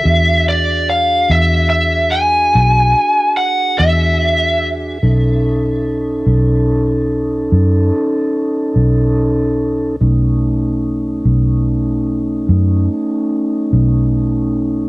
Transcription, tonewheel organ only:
0, 0, Header, 1, 2, 480
1, 0, Start_track
1, 0, Tempo, 828729
1, 36, Time_signature, 12, 3, 24, 8
1, 8621, End_track
2, 0, Start_track
2, 0, Title_t, "Tonewheel organ"
2, 0, Program_c, 0, 16
2, 17, Note_on_c, 0, 66, 58
2, 21, Note_on_c, 0, 62, 54
2, 25, Note_on_c, 0, 68, 52
2, 2883, Note_off_c, 0, 66, 0
2, 2885, Note_off_c, 0, 62, 0
2, 2887, Note_off_c, 0, 68, 0
2, 2912, Note_on_c, 0, 63, 61
2, 2912, Note_on_c, 0, 69, 54
2, 2916, Note_on_c, 0, 61, 56
2, 5769, Note_off_c, 0, 63, 0
2, 5769, Note_off_c, 0, 69, 0
2, 5771, Note_off_c, 0, 61, 0
2, 5796, Note_on_c, 0, 63, 55
2, 5800, Note_on_c, 0, 61, 59
2, 5802, Note_on_c, 0, 57, 60
2, 8621, Note_off_c, 0, 57, 0
2, 8621, Note_off_c, 0, 61, 0
2, 8621, Note_off_c, 0, 63, 0
2, 8621, End_track
0, 0, End_of_file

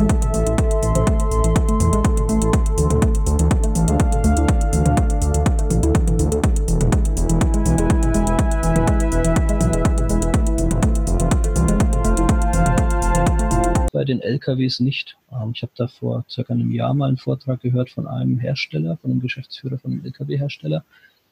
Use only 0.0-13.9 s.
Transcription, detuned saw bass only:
0, 0, Header, 1, 2, 480
1, 0, Start_track
1, 0, Key_signature, 0, "minor"
1, 0, Tempo, 487805
1, 573, Time_signature, 4, 2, 24, 8
1, 13662, End_track
2, 0, Start_track
2, 0, Title_t, "Detuned saw bass"
2, 0, Program_c, 0, 39
2, 333, Note_on_c, 0, 33, 99
2, 431, Note_off_c, 0, 33, 0
2, 458, Note_on_c, 0, 33, 79
2, 548, Note_off_c, 0, 33, 0
2, 813, Note_on_c, 0, 33, 88
2, 911, Note_off_c, 0, 33, 0
2, 938, Note_on_c, 0, 33, 78
2, 1029, Note_off_c, 0, 33, 0
2, 1293, Note_on_c, 0, 33, 93
2, 1391, Note_off_c, 0, 33, 0
2, 1417, Note_on_c, 0, 33, 79
2, 1508, Note_off_c, 0, 33, 0
2, 1773, Note_on_c, 0, 40, 98
2, 1871, Note_off_c, 0, 40, 0
2, 1898, Note_on_c, 0, 33, 86
2, 1988, Note_off_c, 0, 33, 0
2, 2253, Note_on_c, 0, 33, 97
2, 2351, Note_off_c, 0, 33, 0
2, 2378, Note_on_c, 0, 33, 80
2, 2468, Note_off_c, 0, 33, 0
2, 2733, Note_on_c, 0, 38, 91
2, 2831, Note_off_c, 0, 38, 0
2, 2858, Note_on_c, 0, 38, 81
2, 2948, Note_off_c, 0, 38, 0
2, 3213, Note_on_c, 0, 38, 97
2, 3311, Note_off_c, 0, 38, 0
2, 3338, Note_on_c, 0, 38, 83
2, 3428, Note_off_c, 0, 38, 0
2, 3693, Note_on_c, 0, 33, 94
2, 3791, Note_off_c, 0, 33, 0
2, 3818, Note_on_c, 0, 38, 84
2, 3908, Note_off_c, 0, 38, 0
2, 4173, Note_on_c, 0, 38, 100
2, 4271, Note_off_c, 0, 38, 0
2, 4298, Note_on_c, 0, 38, 78
2, 4388, Note_off_c, 0, 38, 0
2, 4653, Note_on_c, 0, 38, 91
2, 4751, Note_off_c, 0, 38, 0
2, 4778, Note_on_c, 0, 38, 82
2, 4868, Note_off_c, 0, 38, 0
2, 5133, Note_on_c, 0, 38, 96
2, 5231, Note_off_c, 0, 38, 0
2, 5258, Note_on_c, 0, 38, 83
2, 5348, Note_off_c, 0, 38, 0
2, 5613, Note_on_c, 0, 33, 97
2, 5711, Note_off_c, 0, 33, 0
2, 5738, Note_on_c, 0, 38, 81
2, 5828, Note_off_c, 0, 38, 0
2, 6093, Note_on_c, 0, 38, 99
2, 6191, Note_off_c, 0, 38, 0
2, 6218, Note_on_c, 0, 38, 80
2, 6308, Note_off_c, 0, 38, 0
2, 6572, Note_on_c, 0, 28, 91
2, 6671, Note_off_c, 0, 28, 0
2, 6697, Note_on_c, 0, 28, 82
2, 6788, Note_off_c, 0, 28, 0
2, 7053, Note_on_c, 0, 28, 90
2, 7151, Note_off_c, 0, 28, 0
2, 7177, Note_on_c, 0, 28, 83
2, 7268, Note_off_c, 0, 28, 0
2, 7533, Note_on_c, 0, 35, 94
2, 7631, Note_off_c, 0, 35, 0
2, 7657, Note_on_c, 0, 28, 85
2, 7748, Note_off_c, 0, 28, 0
2, 8012, Note_on_c, 0, 28, 96
2, 8111, Note_off_c, 0, 28, 0
2, 8137, Note_on_c, 0, 28, 82
2, 8228, Note_off_c, 0, 28, 0
2, 8492, Note_on_c, 0, 28, 89
2, 8591, Note_off_c, 0, 28, 0
2, 8617, Note_on_c, 0, 28, 82
2, 8708, Note_off_c, 0, 28, 0
2, 8972, Note_on_c, 0, 28, 93
2, 9071, Note_off_c, 0, 28, 0
2, 9096, Note_on_c, 0, 28, 78
2, 9188, Note_off_c, 0, 28, 0
2, 9452, Note_on_c, 0, 35, 95
2, 9551, Note_off_c, 0, 35, 0
2, 9577, Note_on_c, 0, 28, 81
2, 9668, Note_off_c, 0, 28, 0
2, 9932, Note_on_c, 0, 28, 96
2, 10031, Note_off_c, 0, 28, 0
2, 10057, Note_on_c, 0, 28, 82
2, 10148, Note_off_c, 0, 28, 0
2, 10413, Note_on_c, 0, 29, 90
2, 10511, Note_off_c, 0, 29, 0
2, 10537, Note_on_c, 0, 29, 81
2, 10628, Note_off_c, 0, 29, 0
2, 10892, Note_on_c, 0, 29, 92
2, 10990, Note_off_c, 0, 29, 0
2, 11017, Note_on_c, 0, 29, 81
2, 11108, Note_off_c, 0, 29, 0
2, 11373, Note_on_c, 0, 36, 95
2, 11471, Note_off_c, 0, 36, 0
2, 11497, Note_on_c, 0, 29, 83
2, 11588, Note_off_c, 0, 29, 0
2, 11853, Note_on_c, 0, 29, 99
2, 11951, Note_off_c, 0, 29, 0
2, 11978, Note_on_c, 0, 29, 82
2, 12068, Note_off_c, 0, 29, 0
2, 12333, Note_on_c, 0, 29, 90
2, 12431, Note_off_c, 0, 29, 0
2, 12458, Note_on_c, 0, 29, 79
2, 12548, Note_off_c, 0, 29, 0
2, 12813, Note_on_c, 0, 29, 93
2, 12911, Note_off_c, 0, 29, 0
2, 12938, Note_on_c, 0, 29, 80
2, 13028, Note_off_c, 0, 29, 0
2, 13293, Note_on_c, 0, 29, 97
2, 13391, Note_off_c, 0, 29, 0
2, 13417, Note_on_c, 0, 29, 86
2, 13508, Note_off_c, 0, 29, 0
2, 13662, End_track
0, 0, End_of_file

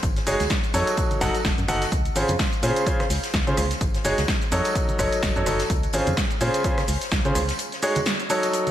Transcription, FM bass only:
0, 0, Header, 1, 2, 480
1, 0, Start_track
1, 0, Key_signature, -5, "major"
1, 0, Tempo, 472441
1, 30, Time_signature, 4, 2, 24, 8
1, 8839, End_track
2, 0, Start_track
2, 0, Title_t, "FM bass"
2, 0, Program_c, 0, 39
2, 31, Note_on_c, 0, 32, 102
2, 201, Note_off_c, 0, 32, 0
2, 271, Note_on_c, 0, 30, 81
2, 362, Note_off_c, 0, 30, 0
2, 407, Note_on_c, 0, 37, 80
2, 476, Note_off_c, 0, 37, 0
2, 750, Note_on_c, 0, 41, 84
2, 841, Note_off_c, 0, 41, 0
2, 1230, Note_on_c, 0, 30, 83
2, 1321, Note_off_c, 0, 30, 0
2, 1471, Note_on_c, 0, 30, 96
2, 1561, Note_off_c, 0, 30, 0
2, 1607, Note_on_c, 0, 42, 96
2, 1676, Note_off_c, 0, 42, 0
2, 1710, Note_on_c, 0, 30, 93
2, 1881, Note_off_c, 0, 30, 0
2, 1951, Note_on_c, 0, 37, 99
2, 2121, Note_off_c, 0, 37, 0
2, 2191, Note_on_c, 0, 32, 83
2, 2282, Note_off_c, 0, 32, 0
2, 2327, Note_on_c, 0, 41, 77
2, 2396, Note_off_c, 0, 41, 0
2, 2671, Note_on_c, 0, 46, 82
2, 2761, Note_off_c, 0, 46, 0
2, 3151, Note_on_c, 0, 37, 84
2, 3242, Note_off_c, 0, 37, 0
2, 3391, Note_on_c, 0, 37, 101
2, 3481, Note_off_c, 0, 37, 0
2, 3528, Note_on_c, 0, 49, 98
2, 3597, Note_off_c, 0, 49, 0
2, 3631, Note_on_c, 0, 37, 95
2, 3802, Note_off_c, 0, 37, 0
2, 3870, Note_on_c, 0, 32, 95
2, 4041, Note_off_c, 0, 32, 0
2, 4112, Note_on_c, 0, 30, 86
2, 4202, Note_off_c, 0, 30, 0
2, 4248, Note_on_c, 0, 37, 82
2, 4317, Note_off_c, 0, 37, 0
2, 4591, Note_on_c, 0, 41, 82
2, 4681, Note_off_c, 0, 41, 0
2, 5070, Note_on_c, 0, 30, 84
2, 5161, Note_off_c, 0, 30, 0
2, 5310, Note_on_c, 0, 30, 97
2, 5401, Note_off_c, 0, 30, 0
2, 5447, Note_on_c, 0, 42, 92
2, 5516, Note_off_c, 0, 42, 0
2, 5551, Note_on_c, 0, 30, 97
2, 5722, Note_off_c, 0, 30, 0
2, 5790, Note_on_c, 0, 37, 99
2, 5961, Note_off_c, 0, 37, 0
2, 6030, Note_on_c, 0, 32, 81
2, 6121, Note_off_c, 0, 32, 0
2, 6167, Note_on_c, 0, 41, 83
2, 6236, Note_off_c, 0, 41, 0
2, 6511, Note_on_c, 0, 46, 83
2, 6602, Note_off_c, 0, 46, 0
2, 6991, Note_on_c, 0, 37, 84
2, 7082, Note_off_c, 0, 37, 0
2, 7231, Note_on_c, 0, 37, 95
2, 7321, Note_off_c, 0, 37, 0
2, 7367, Note_on_c, 0, 49, 93
2, 7436, Note_off_c, 0, 49, 0
2, 7471, Note_on_c, 0, 37, 94
2, 7642, Note_off_c, 0, 37, 0
2, 8839, End_track
0, 0, End_of_file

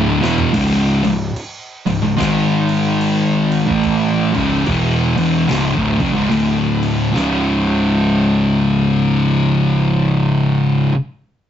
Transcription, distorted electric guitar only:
0, 0, Header, 1, 2, 480
1, 0, Start_track
1, 0, Key_signature, 4, "minor"
1, 0, Tempo, 825309
1, 315, Time_signature, 4, 2, 24, 8
1, 6683, End_track
2, 0, Start_track
2, 0, Title_t, "Distorted electric guitar"
2, 0, Program_c, 0, 30
2, 0, Note_on_c, 0, 38, 100
2, 0, Note_on_c, 0, 45, 91
2, 0, Note_on_c, 0, 50, 102
2, 120, Note_off_c, 0, 38, 0
2, 121, Note_off_c, 0, 45, 0
2, 123, Note_off_c, 0, 50, 0
2, 125, Note_on_c, 0, 40, 95
2, 129, Note_on_c, 0, 47, 102
2, 131, Note_on_c, 0, 52, 114
2, 306, Note_off_c, 0, 40, 0
2, 306, Note_off_c, 0, 47, 0
2, 308, Note_on_c, 0, 37, 106
2, 308, Note_on_c, 0, 44, 92
2, 309, Note_off_c, 0, 52, 0
2, 312, Note_on_c, 0, 49, 120
2, 596, Note_off_c, 0, 37, 0
2, 596, Note_off_c, 0, 44, 0
2, 600, Note_off_c, 0, 49, 0
2, 603, Note_on_c, 0, 37, 67
2, 603, Note_on_c, 0, 44, 68
2, 754, Note_off_c, 0, 37, 0
2, 754, Note_off_c, 0, 44, 0
2, 1084, Note_on_c, 0, 37, 58
2, 1084, Note_on_c, 0, 44, 80
2, 1167, Note_off_c, 0, 37, 0
2, 1169, Note_off_c, 0, 44, 0
2, 1174, Note_on_c, 0, 37, 59
2, 1176, Note_on_c, 0, 44, 61
2, 1255, Note_off_c, 0, 44, 0
2, 1260, Note_off_c, 0, 37, 0
2, 1262, Note_on_c, 0, 44, 92
2, 1265, Note_on_c, 0, 51, 100
2, 1269, Note_on_c, 0, 56, 99
2, 2130, Note_off_c, 0, 44, 0
2, 2131, Note_off_c, 0, 51, 0
2, 2133, Note_off_c, 0, 56, 0
2, 2134, Note_on_c, 0, 45, 90
2, 2139, Note_on_c, 0, 52, 83
2, 2142, Note_on_c, 0, 57, 93
2, 2516, Note_off_c, 0, 45, 0
2, 2519, Note_off_c, 0, 52, 0
2, 2519, Note_on_c, 0, 37, 100
2, 2521, Note_off_c, 0, 57, 0
2, 2522, Note_on_c, 0, 44, 88
2, 2525, Note_on_c, 0, 49, 96
2, 2703, Note_off_c, 0, 37, 0
2, 2705, Note_off_c, 0, 44, 0
2, 2706, Note_off_c, 0, 49, 0
2, 2711, Note_on_c, 0, 47, 109
2, 2712, Note_on_c, 0, 40, 93
2, 2714, Note_on_c, 0, 52, 97
2, 2998, Note_off_c, 0, 40, 0
2, 3000, Note_off_c, 0, 47, 0
2, 3001, Note_off_c, 0, 52, 0
2, 3005, Note_on_c, 0, 40, 93
2, 3007, Note_on_c, 0, 47, 92
2, 3009, Note_on_c, 0, 52, 95
2, 3186, Note_off_c, 0, 40, 0
2, 3187, Note_off_c, 0, 47, 0
2, 3188, Note_off_c, 0, 52, 0
2, 3190, Note_on_c, 0, 37, 94
2, 3194, Note_on_c, 0, 44, 99
2, 3331, Note_off_c, 0, 37, 0
2, 3333, Note_off_c, 0, 44, 0
2, 3338, Note_on_c, 0, 38, 79
2, 3345, Note_on_c, 0, 45, 82
2, 3479, Note_off_c, 0, 38, 0
2, 3483, Note_off_c, 0, 45, 0
2, 3488, Note_on_c, 0, 42, 75
2, 3491, Note_on_c, 0, 49, 90
2, 3570, Note_off_c, 0, 42, 0
2, 3572, Note_on_c, 0, 37, 87
2, 3573, Note_off_c, 0, 49, 0
2, 3575, Note_on_c, 0, 44, 114
2, 3664, Note_off_c, 0, 37, 0
2, 3666, Note_off_c, 0, 44, 0
2, 3666, Note_on_c, 0, 38, 87
2, 3669, Note_on_c, 0, 45, 92
2, 3670, Note_on_c, 0, 50, 95
2, 4137, Note_off_c, 0, 38, 0
2, 4139, Note_on_c, 0, 37, 102
2, 4147, Note_off_c, 0, 45, 0
2, 4147, Note_off_c, 0, 50, 0
2, 4152, Note_on_c, 0, 44, 107
2, 4163, Note_on_c, 0, 49, 108
2, 6344, Note_off_c, 0, 37, 0
2, 6357, Note_off_c, 0, 44, 0
2, 6367, Note_off_c, 0, 49, 0
2, 6683, End_track
0, 0, End_of_file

